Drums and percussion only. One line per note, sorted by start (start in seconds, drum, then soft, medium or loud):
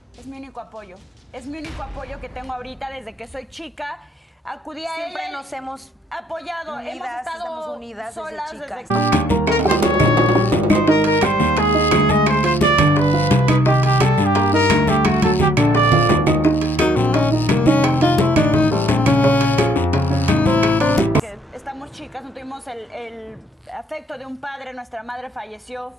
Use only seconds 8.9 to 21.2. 8.95 high bongo soft
8.95 high conga soft
9.12 high bongo medium
9.12 low bongo medium
9.12 high conga medium
9.12 high timbale medium
9.12 short guiro medium
9.12 claves medium
9.29 high conga medium
9.29 short guiro medium
9.47 high bongo medium
9.47 high conga soft
9.47 high timbale medium
9.47 long guiro medium
9.47 claves medium
9.59 high timbale medium
9.65 high bongo soft
9.65 high conga soft
9.71 low timbale loud
9.82 high bongo medium
9.82 high conga medium
9.82 low timbale loud
9.82 short guiro medium
9.94 low timbale medium
9.99 high bongo medium
9.99 high conga soft
9.99 low conga medium
9.99 short guiro medium
9.99 claves medium
10.06 low timbale medium
10.17 low bongo medium
10.17 high conga soft
10.17 low timbale loud
10.17 long guiro medium
10.29 low timbale medium
10.35 low bongo medium
10.35 high conga soft
10.52 low bongo medium
10.52 high conga medium
10.52 low timbale medium
10.52 short guiro medium
10.63 low timbale medium
10.70 low bongo medium
10.70 high conga medium
10.70 short guiro medium
10.70 claves medium
10.75 low timbale medium
10.87 high bongo medium
10.87 high conga soft
10.87 long guiro medium
11.04 high bongo soft
11.04 high conga soft
11.04 high timbale medium
11.21 high bongo medium
11.21 high conga medium
11.21 high timbale loud
11.21 short guiro medium
11.21 claves medium
11.40 high bongo soft
11.40 short guiro medium
11.57 high bongo medium
11.57 high conga soft
11.57 high timbale medium
11.57 long guiro medium
11.75 high bongo soft
11.75 high conga soft
11.91 high bongo medium
11.91 low bongo medium
11.91 high conga medium
11.91 high timbale medium
11.91 low timbale medium
11.91 short guiro medium
11.91 claves medium
12.09 high conga medium
12.09 short guiro medium
12.26 high bongo medium
12.26 high conga soft
12.26 high timbale medium
12.26 long guiro medium
12.26 claves medium
12.44 high bongo soft
12.44 high conga soft
12.44 high timbale medium
12.61 high bongo medium
12.61 high conga medium
12.61 short guiro medium
12.78 high bongo soft
12.78 high conga soft
12.78 low conga medium
12.78 high timbale loud
12.78 short guiro medium
12.78 claves medium
12.96 high bongo medium
12.96 high conga soft
12.96 long guiro medium
13.13 high conga soft
13.31 high bongo medium
13.31 low bongo medium
13.31 high conga medium
13.31 high timbale medium
13.31 short guiro medium
13.48 high bongo soft
13.48 high conga medium
13.48 high timbale medium
13.48 short guiro medium
13.48 claves medium
13.65 high bongo medium
13.65 high conga soft
13.65 long guiro medium
13.83 high bongo soft
13.83 high conga soft
13.83 high timbale medium
14.00 high bongo medium
14.00 high conga medium
14.00 high timbale medium
14.00 short guiro medium
14.00 claves medium
14.18 high bongo soft
14.18 short guiro medium
14.35 high bongo medium
14.35 high conga soft
14.35 high timbale medium
14.35 long guiro medium
14.53 high bongo soft
14.53 high conga soft
14.70 high bongo medium
14.70 low bongo medium
14.70 high conga medium
14.70 high timbale loud
14.70 short guiro medium
14.70 claves medium
14.87 high conga medium
14.87 short guiro medium
15.05 high bongo medium
15.05 high conga medium
15.05 high timbale medium
15.05 long guiro medium
15.05 claves medium
15.22 high bongo soft
15.22 high conga medium
15.22 high timbale medium
15.39 high bongo medium
15.39 low conga medium
15.39 short guiro medium
15.57 high bongo soft
15.57 high timbale medium
15.57 short guiro medium
15.57 claves medium
15.74 high bongo medium
15.74 high timbale medium
15.74 long guiro medium
15.92 low conga medium
15.92 high timbale medium
16.09 high bongo medium
16.09 low bongo medium
16.09 low conga medium
16.09 low timbale medium
16.09 short guiro medium
16.26 high bongo soft
16.26 low conga medium
16.26 low timbale medium
16.26 short guiro medium
16.26 claves medium
16.44 high bongo medium
16.44 high conga soft
16.44 long guiro medium
16.61 high bongo soft
16.61 high conga soft
16.61 high timbale medium
16.78 high bongo medium
16.78 high conga medium
16.78 high timbale loud
16.78 short guiro medium
16.78 claves medium
16.96 high bongo soft
16.96 short guiro medium
17.14 high bongo medium
17.14 high conga soft
17.14 high timbale medium
17.14 long guiro medium
17.31 high bongo soft
17.31 high conga soft
17.49 high bongo medium
17.49 low bongo medium
17.49 high conga medium
17.49 high timbale medium
17.49 short guiro medium
17.49 claves medium
17.66 high conga medium
17.66 short guiro medium
17.83 high bongo medium
17.83 high conga soft
17.83 high timbale medium
17.83 long guiro medium
17.83 claves medium
18.01 high bongo soft
18.01 high conga soft
18.01 high timbale medium
18.18 high bongo medium
18.18 high conga loud
18.18 short guiro medium
18.36 high bongo soft
18.36 high conga soft
18.36 low conga medium
18.36 high timbale medium
18.36 short guiro medium
18.36 claves medium
18.54 high bongo medium
18.54 high conga soft
18.54 low conga medium
18.54 long guiro medium
18.71 high conga soft
18.88 high bongo medium
18.88 low bongo medium
18.88 high conga medium
18.88 high timbale medium
18.88 short guiro medium
19.06 high bongo soft
19.06 high conga medium
19.06 high timbale medium
19.06 short guiro medium
19.06 claves medium
19.23 high bongo medium
19.23 high conga soft
19.23 long guiro medium
19.41 high bongo soft
19.41 high conga soft
19.41 high timbale medium
19.58 high bongo medium
19.58 high conga medium
19.58 high timbale medium
19.58 short guiro medium
19.58 claves medium
19.76 high bongo soft
19.76 short guiro medium
19.93 high bongo medium
19.93 high conga soft
19.93 high timbale medium
19.93 long guiro medium
20.11 high bongo soft
20.11 high conga soft
20.28 high bongo medium
20.28 low bongo medium
20.28 high conga medium
20.28 high timbale loud
20.28 short guiro medium
20.28 claves medium
20.46 high conga medium
20.46 short guiro medium
20.63 high bongo medium
20.63 high conga soft
20.63 high timbale medium
20.63 long guiro medium
20.63 claves medium
20.80 high bongo soft
20.80 high conga soft
20.80 high timbale medium
20.97 high bongo medium
20.97 high conga medium
20.97 short guiro medium
21.15 high bongo medium
21.15 high conga soft
21.15 low conga medium
21.15 high timbale loud
21.15 short guiro medium
21.15 claves medium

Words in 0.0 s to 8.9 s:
Es mi único apoyo. Es mi único apoyo que tengo ahorita desde que soy chica. Acudí a Siempre ella nos hemos apoyado. hemos estado unidas desde solas chicas.